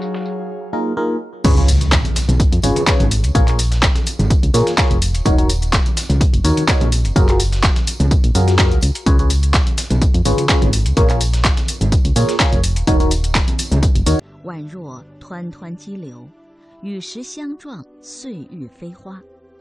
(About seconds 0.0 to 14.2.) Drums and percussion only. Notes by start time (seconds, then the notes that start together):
0.02 tambourine
0.14 snare
0.25 tambourine
1.44 kick, closed hi-hat, crash, tambourine, shaker
1.57 closed hi-hat, tambourine
1.68 open hi-hat, tambourine, shaker
1.81 closed hi-hat, tambourine, shaker
1.92 kick, snare, clap, closed hi-hat, tambourine, shaker
2.04 closed hi-hat, tambourine, high conga
2.16 snare, open hi-hat, tambourine, shaker
2.29 closed hi-hat, tambourine, high conga, shaker
2.40 kick, closed hi-hat, tambourine, shaker
2.53 closed hi-hat, tambourine
2.62 open hi-hat, tambourine, shaker
2.76 closed hi-hat, tambourine, high conga, shaker
2.87 kick, snare, clap, closed hi-hat, tambourine, shaker
3.00 closed hi-hat, tambourine, high conga
3.11 open hi-hat, tambourine, shaker
3.23 closed hi-hat, tambourine, shaker
3.35 kick, closed hi-hat, tambourine, shaker
3.48 clap, closed hi-hat, tambourine
3.59 open hi-hat, tambourine, shaker
3.72 snare, closed hi-hat, tambourine, shaker
3.83 kick, snare, clap, closed hi-hat, tambourine, shaker
3.95 snare, closed hi-hat, tambourine, high conga
4.06 open hi-hat, tambourine, shaker
4.19 closed hi-hat, tambourine, high conga, shaker
4.30 kick, closed hi-hat, tambourine, shaker
4.43 closed hi-hat, tambourine
4.54 open hi-hat, tambourine, high conga, shaker
4.67 snare, closed hi-hat, tambourine, shaker
4.78 kick, snare, clap, closed hi-hat, tambourine, shaker
4.91 closed hi-hat, tambourine
5.01 open hi-hat, tambourine, shaker
5.14 closed hi-hat, tambourine, shaker
5.25 kick, closed hi-hat, tambourine, shaker
5.38 closed hi-hat
5.49 open hi-hat, tambourine, shaker
5.62 closed hi-hat, tambourine, shaker
5.73 kick, snare, clap, closed hi-hat, tambourine, shaker
5.85 closed hi-hat, tambourine, high conga
5.97 snare, open hi-hat, tambourine, shaker
6.10 closed hi-hat, tambourine, high conga, shaker
6.21 kick, closed hi-hat, tambourine, shaker
6.33 closed hi-hat, tambourine
6.45 open hi-hat, tambourine, shaker
6.57 closed hi-hat, tambourine, high conga, shaker
6.68 kick, snare, clap, closed hi-hat, tambourine, shaker
6.80 closed hi-hat, tambourine, high conga
6.92 open hi-hat, tambourine, shaker
7.05 closed hi-hat, tambourine, shaker
7.16 kick, closed hi-hat, tambourine, shaker
7.29 clap, closed hi-hat
7.40 open hi-hat, tambourine, shaker
7.52 snare, closed hi-hat, tambourine, shaker
7.63 kick, snare, clap, closed hi-hat, tambourine, shaker
7.76 snare, closed hi-hat, tambourine, high conga
7.87 open hi-hat, tambourine, shaker
8.00 closed hi-hat, tambourine, high conga, shaker
8.11 kick, closed hi-hat, tambourine, shaker
8.24 closed hi-hat, tambourine
8.35 open hi-hat, tambourine, high conga, shaker
8.47 snare, closed hi-hat, tambourine, shaker
8.58 kick, snare, clap, closed hi-hat, tambourine, shaker
8.71 closed hi-hat, tambourine
8.81 open hi-hat, tambourine, shaker
8.95 closed hi-hat, tambourine, shaker
9.06 kick, closed hi-hat, tambourine, shaker
9.19 closed hi-hat, tambourine
9.30 open hi-hat, tambourine, shaker
9.43 closed hi-hat, tambourine, shaker
9.54 kick, snare, clap, closed hi-hat, tambourine, shaker
9.67 closed hi-hat, tambourine, high conga
9.77 snare, open hi-hat, tambourine, shaker
9.90 closed hi-hat, tambourine, high conga, shaker
10.02 kick, closed hi-hat, tambourine, shaker
10.14 closed hi-hat, tambourine
10.25 open hi-hat, tambourine, shaker
10.37 closed hi-hat, tambourine, high conga, shaker
10.49 kick, snare, clap, closed hi-hat, tambourine, shaker
10.62 closed hi-hat, tambourine, high conga
10.73 open hi-hat, tambourine, shaker
10.85 closed hi-hat, tambourine, shaker
10.97 kick, closed hi-hat, tambourine, shaker
11.09 clap, closed hi-hat, tambourine
11.21 open hi-hat, tambourine, shaker
11.33 snare, closed hi-hat, tambourine, shaker
11.44 kick, snare, clap, closed hi-hat, tambourine, shaker
11.57 snare, closed hi-hat, tambourine, high conga
11.68 open hi-hat, tambourine, shaker
11.81 closed hi-hat, tambourine, high conga, shaker
11.92 kick, closed hi-hat, tambourine, shaker
12.05 closed hi-hat, tambourine
12.16 open hi-hat, tambourine, high conga, shaker
12.28 snare, closed hi-hat, tambourine, shaker
12.40 kick, snare, clap, closed hi-hat, tambourine, shaker
12.52 closed hi-hat, tambourine
12.63 open hi-hat, tambourine, shaker
12.76 closed hi-hat, tambourine, shaker
12.87 kick, closed hi-hat, tambourine, shaker
13.00 closed hi-hat, tambourine
13.11 open hi-hat, tambourine, shaker
13.24 closed hi-hat, tambourine, shaker
13.35 kick, snare, clap, closed hi-hat, tambourine, shaker
13.47 closed hi-hat, tambourine, high conga
13.59 open hi-hat, tambourine, shaker
13.72 closed hi-hat, tambourine, high conga, shaker
13.83 kick, closed hi-hat, tambourine, shaker
13.95 closed hi-hat, tambourine
14.06 open hi-hat, tambourine, shaker